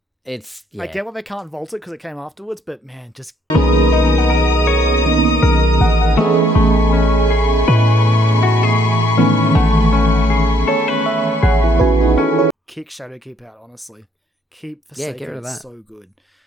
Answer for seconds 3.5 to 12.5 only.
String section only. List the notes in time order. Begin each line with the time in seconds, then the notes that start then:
Already playing: A#4 D#5 A#5
3.55 D#6
6.18 A3 G#5 B5 C#6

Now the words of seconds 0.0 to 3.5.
it's yeah. I get why they can't vault it because it came afterwards, but man, just